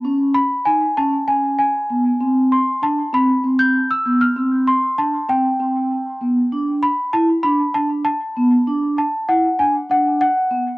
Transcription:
<<
  \new Staff \with { instrumentName = "Celesta" } { \time 7/8 \key ces \lydian \tempo 4 = 98 r8 ces'''8 aes''8 a''8 aes''8 aes''8. r16 | r8 c'''8 a''8 b''8 r16 g'''8 e'''8 f'''16~ | f'''16 r16 c'''8 a''8 g''4. r8 | r8 ces'''8 a''8 ces'''8 a''8 a''8. r16 |
r8 a''8 ges''8 aes''8 ges''8 ges''8. r16 | }
  \new Staff \with { instrumentName = "Vibraphone" } { \time 7/8 \key ces \lydian des'4 ees'8 des'8 des'4 ces'8 | c'4 d'8 c'8 c'4 b8 | c'4 d'8 c'8 c'4 b8 | d'4 fes'8 d'8 d'4 ces'8 |
d'4 fes'8 d'8 d'4 ces'8 | }
>>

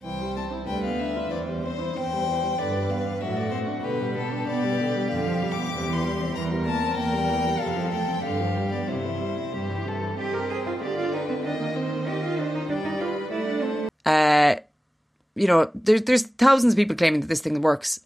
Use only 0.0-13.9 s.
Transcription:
<<
  \new Staff \with { instrumentName = "Violin" } { \time 2/4 \key c \major \tempo 4 = 96 g''8 a''8 g''16 f''16 e''8 | d''8 c''8 g''4 | d''8 f''8 e''16 d''16 c''8 | b'8 a'8 d''4 |
\tuplet 3/2 { f''4 d'''8~ d'''8 c'''4 } | bes''8 a''8 g''4 | f''8 g''8 f''8. d''16 | c''4. r8 |
\key c \minor ees''8 g''8 f''8 g''8 | g''8 ees''8 g''8 ees''8 | g''8 b''8 fis''8 a''8 | }
  \new Staff \with { instrumentName = "Violin" } { \time 2/4 \key c \major c''4 b'4 | c''2 | b'4 fis'4 | g'2~ |
g'2 | bes'2 | a'4 g'4 | e'4 g'8 a'8 |
\key c \minor g'8 c''8 d''8 b'8 | ees''8 c''8 ees''8 c''8 | d''8 b'8 d''8 c''8 | }
  \new Staff \with { instrumentName = "Cello" } { \time 2/4 \key c \major c,4 d,4 | e,4 e,4 | g,4 a,4 | b,4 b,4 |
f,4 e,4 | e,4 e,4 | f,4 g,4 | c4 g,4 |
\key c \minor g'16 bes'16 aes'16 f'16 g'16 f'16 ees'16 c'16 | d'16 bes16 c'8 g'16 f'16 d'16 ees'16 | d'16 ees'16 f'8 e'16 d'16 c'16 a16 | }
  \new Staff \with { instrumentName = "Viola" } { \clef bass \time 2/4 \key c \major e16 g16 c'16 e'16 g16 b16 d'16 f'16 | e16 g16 c'16 e'16 c'16 g16 e16 g16 | d16 g16 b16 d'16 fis16 a16 c'16 d'16 | d16 g16 b16 d'16 b16 g16 d16 g16 |
d16 f16 g16 b16 c16 e16 g16 c'16 | e16 g16 bes16 c'16 bes16 g16 e16 g16 | c16 f16 a16 c'16 d16 f16 g16 b16 | c16 e16 g16 c'16 g16 e16 c16 e16 |
\key c \minor c'4 d4 | ees2 | g4 a4 | }
>>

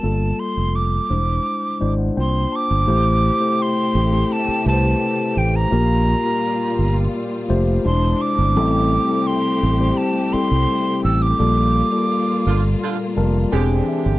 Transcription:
<<
  \new Staff \with { instrumentName = "Flute" } { \time 4/4 \key a \phrygian \tempo 4 = 85 a''8 c'''8 d'''2 c'''8 d'''8~ | d'''4 c'''4 a''8 a''4 g''16 bes''16~ | bes''4.~ bes''16 r4 r16 bis''8 d'''8~ | d'''4 c'''4 a''8 c'''4 e'''16 d'''16~ |
d'''4.~ d'''16 r2 r16 | }
  \new Staff \with { instrumentName = "Tine electric piano" } { \time 4/4 \key a \phrygian << { r2 r8 d''16 fis''16 g''8 a''8 | r1 | r1 | r1 |
r2 r8 a''8 gis''8 e''8 | } \\ { <g bes f' a'>4 r8 <g gis d' e' c''>8. r16 <gis d' e' c''>8 <bes d' f' c''>8. r16 | <a e' g' c''>8 r16 <a e' g' c''>8 r8 <a e' g' a'>8 r16 <a e' g' b' c''>4 r8 | <bes f' g' bes'>8 r16 <bes f' g' bes'>4 r8. <a f' g' c''>8 <gis d' e' bis'>8. r16 | <g c' e' a'>8 r16 <g c' e' a'>8 r8 <g c' e' c''>8 r16 <g c' e' a'>4 r8 |
<g bes f' a'>8 r16 <g bes f' a'>4 r8. <g bes f' bes'>8 <e bis d' gis'>8. r16 | } >> }
  \new Staff \with { instrumentName = "Horn section" } { \time 4/4 \key a \phrygian r1 | r1 | r1 | r1 |
r4. <d bes f'>16 r16 <d bes f'>16 r8. <d bis g'>4 | }
  \new Staff \with { instrumentName = "String section" } { \time 4/4 \key a \phrygian << { r1 | <a g'>1 | <g f'>2. <gis d'>4 | <a g'>1 |
<bes f'>2. <gis d'>4 | } \\ { r1 | c1 | bes,2. bis,4~ | bis,1 |
bes,2. bis,4 | } >> }
  \new Staff \with { instrumentName = "Fingered electric bass" } { \clef bass \time 4/4 \key a \phrygian g,,8 r16 f,,8. e,,8 r8 gis,,8 c,8 r16 g,,16 | a,,8. r8. a,,8 r8 c,8 r8 a,,8 | bes,,8. r8. g,,8 r8 f,,8 e,,8 r16 g,,16 | a,,8. r8. a,,8 r8. c,16 r8 a,,8 |
bes,,8. r8. g,,8 r8 f,,8 e,,8 r16 g,,16 | }
>>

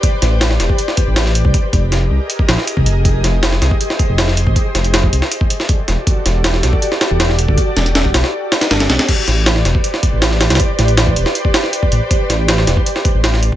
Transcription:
<<
  \new Staff \with { instrumentName = "Ambient pad" } { \time 4/4 \key a \dorian \tempo 4 = 159 << { <g' b' d''>1 | <aes' ees''>1~ | <aes' ees''>1~ | <aes' ees''>2 <fis' g' d''>2~ |
<fis' g' d''>1~ | <fis' g' d''>1 | <g' b' d''>1~ | <g' b' d''>1~ |
<g' b' d''>1 | } \\ { c''1 | bes'1 | c''1~ | c''2 a'2~ |
a'1~ | a'1 | c''1~ | c''1~ |
c''1 | } >> }
  \new Staff \with { instrumentName = "Detuned saw bass" } { \clef bass \time 4/4 \key a \dorian r8 a,,4 e,,16 r4 a,,4 c,16 | r8 f,,4 c,16 r8. bes,,16 r8 c,16 f,,8~ | f,,8 f,,4 c,16 r4 f,,4 aes,,16 | r8 f,,4 c,16 r4. r16 e,,16 r16 |
r8 e,,4 b,,16 r4 e,,4 g,,16 | r8 e,,4 b,,16 r4 r16 g,,8 b,,16 r16 | r8 a,,4 e,,16 r4 a,,4 c,16 | r8 a,,4 e,,16 r4. r16 a,,16 r16 |
r8 a,,4 e,,16 r4 a,,4 c,16 | }
  \new DrumStaff \with { instrumentName = "Drums" } \drummode { \time 4/4 <hh bd>8 <hh sn>8 <hh sn>16 sn16 <hh sn>16 bd16 hh16 sn16 <hh bd>8 <hh sn>16 sn16 hh16 bd16 | <hh bd>8 <hh bd>8 <hh sn>4 hh16 bd16 <hh sn>16 sn16 hh16 bd16 hh8 | <hh bd>8 <hh sn>8 <hh sn>16 sn16 <hh sn>16 bd16 hh16 sn16 <hh bd>8 <hh sn>16 sn16 hh16 bd16 | <hh bd>8 <hh sn>16 hh16 <hh sn>16 bd16 hh16 sn16 hh16 bd16 hh16 sn16 <hh bd>8 <hh sn>8 |
<hh bd>8 <hh sn>8 <hh sn>16 sn16 <hh sn>16 bd16 hh16 sn16 <hh sn>8 <hh sn>16 sn16 hh16 bd16 | <hh bd>8 <hh sn>16 hh16 <hh sn>16 bd16 <hh sn>16 sn16 r8 <hh sn>16 <hh sn>16 <hh sn>16 <hh sn>16 <hh sn>16 <hh sn>16 | <cymc hh bd>8 <hh sn>8 <hh sn>16 sn16 <hh sn>16 bd16 hh16 sn16 <hh bd>8 <hh sn>16 sn16 <hh sn>16 <hh sn>32 <hh sn>32 | <hh bd>8 <hh sn>16 hh16 <hh sn>16 bd16 hh16 sn16 hh16 bd16 <hh sn>16 sn16 hh16 bd16 hh8 |
<hh bd>8 <hh sn>8 <hh sn>16 sn16 <hh sn>16 bd16 hh16 sn16 <hh bd>8 <hh sn>16 sn16 hh16 bd16 | }
>>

